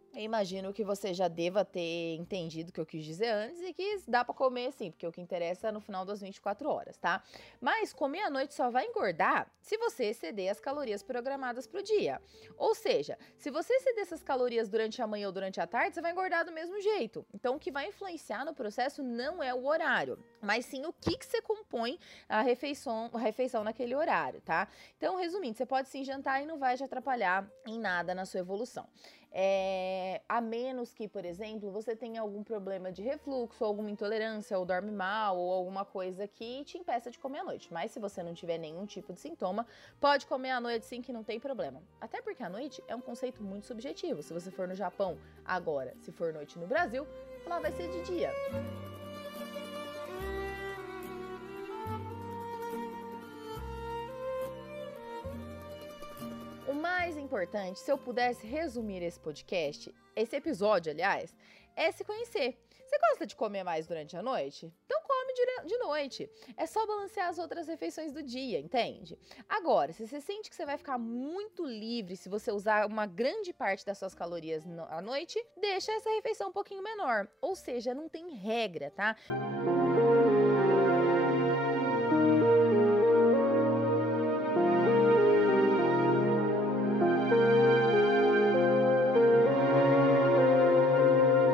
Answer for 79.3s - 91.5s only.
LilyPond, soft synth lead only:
\new Staff \with { instrumentName = "Soft synth lead" } { \time 4/4 \key bes \dorian \tempo 4 = 98 r8 f'8 bes'8 aes'8 g'8 f'4 r8 | r8 ees'8 bes'8 aes'8 bes'8 des''4 r8 | r8 f'8 bes'8 aes'8 g'8 f'4 r8 | r8 f'8 bes'4 aes'4 c''4 |
bes'8 des''4. c''4 c''4 | }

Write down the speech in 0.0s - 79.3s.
Eu imagino que você já deva ter entendido o que eu quis dizer antes e que dá para comer sim, porque o que interessa é no final das 24 horas, tá? Mas comer à noite só vai engordar se você exceder as calorias programadas para o dia. Ou seja, se você exceder essas calorias durante a manhã ou durante a tarde, você vai engordar do mesmo jeito. Então, o que vai influenciar no processo não é o horário, mas sim o que, que você compõe a refeição, a refeição naquele horário, tá? Então, resumindo, você pode sim jantar e não vai te atrapalhar em nada na sua evolução. É, a menos que, por exemplo, você tenha algum problema de refluxo, alguma intolerância, ou dorme mal, ou alguma coisa que te impeça de comer à noite. Mas se você não tiver nenhum tipo de sintoma, pode comer à noite sim, que não tem problema. Até porque a noite é um conceito muito subjetivo. Se você for no Japão agora, se for noite no Brasil, lá vai ser de dia. Mais importante, se eu pudesse resumir esse podcast, esse episódio, aliás, é se conhecer. Você gosta de comer mais durante a noite? Então come de, noite. É só balancear as outras refeições do dia, entende? Agora, se você sente que você vai ficar muito livre se você usar uma grande parte das suas calorias à noite, deixa essa refeição um pouquinho menor. Ou seja, não tem regra, tá?